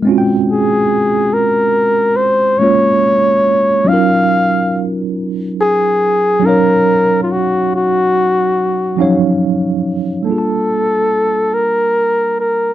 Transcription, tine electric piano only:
\new Staff \with { instrumentName = "Tine electric piano" } { \time 6/8 \key ees \lydian \tempo 4. = 47 <aes c' des' f' fis' g''>2. | <aes bes des' f' des''>4. <ges des' ees' f' bes'>4.~ | <ges des' ees' f' bes'>4. <ges des' ees' des'' f''>4.~ | <ges des' ees' des'' f''>4. <f ges des' ees' des'' f''>4. |
<g bes d' f' aes' a''>2. | }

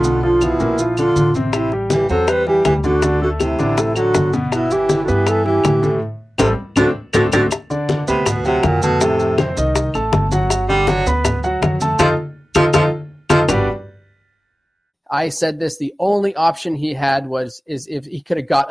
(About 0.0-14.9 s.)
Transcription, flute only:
\new Staff \with { instrumentName = "Flute" } { \time 4/4 \key g \major \tempo 4 = 161 f'8 f'8 e'4. f'4 r8 | e'8 r8 g'8 a'8 b'8 g'8 g'8 fis'8~ | fis'8 fis'8 e'4. fis'4 r8 | e'8 g'8.~ g'32 fis'32 g'8 a'8 g'4. |
r4 a'8 r8 fis'8 r8 fis'8 fis'8 | r1 | r1 | r1 |
r1 | r1 | }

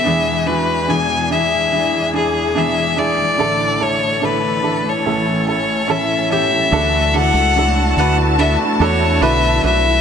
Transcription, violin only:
\new Staff \with { instrumentName = "Violin" } { \time 4/4 \key d \major \tempo 4 = 72 e''8 b'8 gis''8 e''4 gis'8 e''8 d''8~ | d''8 cis''8 b'8. cis''8. cis''8 e''8 e''8~ | e''8 fis''4 fis''8 e''8 cis''8 e''8 e''8 | }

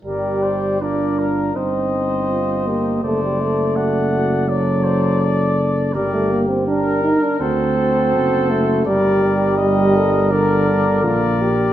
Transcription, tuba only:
\new Staff \with { instrumentName = "Tuba" } { \clef bass \time 4/4 \key g \minor \tempo 4 = 82 g,,2 g,,2 | fis,,1 | g,,4. r8 d,4 fis,,4 | g,,2. bes,,4 | }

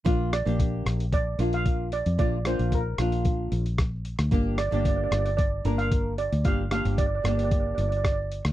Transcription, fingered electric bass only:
\new Staff \with { instrumentName = "Fingered electric bass" } { \clef bass \time 4/4 \key bes \major \tempo 4 = 113 bes,,8. bes,,8. bes,,4 bes,,4~ bes,,16 f,16 | bes,,8. bes,,8. bes,,4 bes,,4~ bes,,16 d,16 | g,,8. g,,8. g,,4 g,,4~ g,,16 d,16 | g,,8. g,,8. g,,4 g,,4~ g,,16 d,16 | }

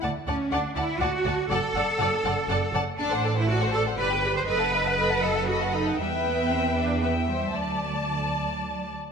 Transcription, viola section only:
\new Staff \with { instrumentName = "Viola section" } { \time 3/4 \key d \major \tempo 4 = 119 d''8 d''8 d''8 d''8 d''8 d''8 | d''8 d''8 d''8 d''8 d''8 d''8 | \key d \mixolydian a'16 c''16 a'16 c''16 a'16 c''16 a'16 c''16 g'16 b'16 g'16 b'16 | a'16 b'16 a'16 b'16 a'16 b'16 a'16 b'16 a'16 b'16 a'16 b'16 |
b'2 b'8 c''8 | d''2~ d''8 r8 | }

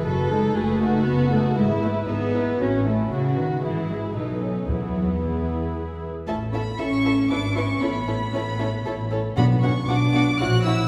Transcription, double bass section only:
\new Staff \with { instrumentName = "Double bass section" } { \clef bass \time 3/4 \key e \major \tempo 4 = 116 fis,,4 fis,,4 fis,,4 | gis,,4 gis,,4 a,,4 | a,,4 gis,,4 b,,4 | e,2~ e,8 r8 |
\key a \major a,,4 a,,4 gis,,4 | a,,4 a,,4 a,,4 | b,,4 b,,4 ais,,4 | }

